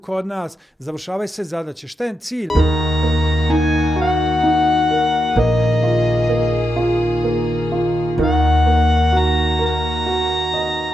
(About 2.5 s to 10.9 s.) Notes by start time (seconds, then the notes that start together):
Already playing: B5
2.54 D#2 D#3 A#3 F#4
2.60 A#5
3.03 A#3
3.49 D#4 G#5
3.96 F#4
4.01 F#5
4.43 D#4
4.91 A#4
5.34 A#1 D#3 A#3 G#4
5.39 D#5
5.83 F4
6.29 A#3
6.76 F4
7.24 A#3
7.72 F4
8.18 D#2 D#3 F#4
8.24 F#5
8.66 A#3
9.13 F#4
9.18 A#5
9.59 A#4
9.66 A#5
10.06 F#4
10.54 D#5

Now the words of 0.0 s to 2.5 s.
kod nas, završavaju se zadaće. Šta je cilj